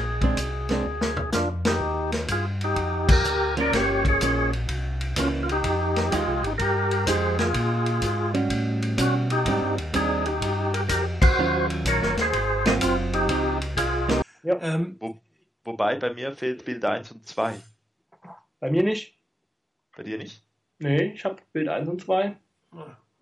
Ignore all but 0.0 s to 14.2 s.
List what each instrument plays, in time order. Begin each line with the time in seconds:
Already playing: tonewheel organ A#1 G#4
0.21 hollow-body jazz guitar G#3 C4 D4, kick, ride
0.37 tonewheel organ C2, kick, hi-hat pedal, ride
0.69 hollow-body jazz guitar G#3 C4 D4, snare, ride
0.86 tonewheel organ D2
1.01 snare
1.17 floor tom
1.32 tonewheel organ F2 D4 F4, snare, hi-hat pedal
1.65 tonewheel organ D#4 G4, snare, ride
1.80 tonewheel organ D#2
2.12 snare, ride
2.28 tonewheel organ G2 F4 G#4, kick, hi-hat pedal, ride
2.61 tonewheel organ D#4 G4, ride
2.76 tonewheel organ F2, kick, ride
3.09 tonewheel organ G4 A#4, kick, crash
3.24 tonewheel organ D2, hi-hat pedal
3.57 hollow-body jazz guitar F3 A#3 C#4, tonewheel organ D5, ride
3.61 tonewheel organ A#4
3.73 tonewheel organ G1 G4 C#5, kick, snare, ride
4.05 tonewheel organ G#4 C#5, kick, ride
4.21 tonewheel organ A#1, hollow-body jazz guitar F3 A#3 C#4, kick, hi-hat pedal, ride
4.53 ride
4.68 tonewheel organ C2, kick, ride
5.01 ride
5.16 tonewheel organ C#2 C#4 F4, hollow-body jazz guitar E3 A#3 C#4, kick, hi-hat pedal, ride
5.43 tonewheel organ F4
5.49 tonewheel organ D#4 G4, ride
5.64 tonewheel organ F2, kick, ride
5.96 snare, ride
6.11 tonewheel organ D#2 F4 G#4, hollow-body jazz guitar F3 G#3 D#4 G4, kick, hi-hat pedal, ride
6.27 tonewheel organ C2
6.42 tonewheel organ G#1 G4, ride
6.47 tonewheel organ D#4
6.58 tonewheel organ G2 G4 A#4, kick, ride
6.91 ride
7.06 tonewheel organ F2 G#4 C5, hollow-body jazz guitar F3 G#3 D#4 G4, kick, hi-hat pedal, ride
7.39 tonewheel organ F4 G#4, snare, ride
7.54 tonewheel organ A#2, kick, ride
7.86 ride
8.02 tonewheel organ G#2, kick, hi-hat pedal, ride
8.34 hollow-body jazz guitar G3 C#4 F#4, ride
8.50 tonewheel organ A2, kick, ride
8.82 ride
8.97 tonewheel organ B2 F#4, hollow-body jazz guitar G3 C#4 F#4, kick, hi-hat pedal, ride
9.02 tonewheel organ C#4
9.30 tonewheel organ D#4 G4, ride
9.45 tonewheel organ G#2, hollow-body jazz guitar G3 C4 D4, kick, ride
9.62 tonewheel organ G2
9.78 tonewheel organ D#2, ride
9.94 tonewheel organ D#2 D#4 G#4, hollow-body jazz guitar G3 C4 D4, kick, hi-hat pedal, ride
10.26 tonewheel organ D#4 G4, ride
10.41 tonewheel organ G2, kick, ride
10.74 tonewheel organ G4 A#4, ride
10.89 tonewheel organ F2 G4 A#4, kick, hi-hat pedal, ride
11.22 tonewheel organ F2 F#4 C5, kick, crash
11.38 tonewheel organ D#2, hollow-body jazz guitar D#3 F#3 C#4 F4
11.70 ride
11.85 tonewheel organ A#1 A#4 C#5, kick, hi-hat pedal, ride
12.02 tonewheel organ F#1, snare
12.17 tonewheel organ D#2, snare, ride
12.21 tonewheel organ G#4 C5
12.33 tonewheel organ G#1, kick, ride
12.65 hollow-body jazz guitar F#3 C4 F4, tonewheel organ C5 D#5, snare, ride
12.81 tonewheel organ F#1 C4 F4, kick, hi-hat pedal, ride
13.13 tonewheel organ D#4 G4, ride
13.29 tonewheel organ C#2, hollow-body jazz guitar F3 C4 D#4, kick, ride
13.61 ride
13.77 tonewheel organ C2 F4 G#4, kick, hi-hat pedal, ride
14.08 hollow-body jazz guitar F3 C4 D#4, tonewheel organ D#4 G4, snare, ride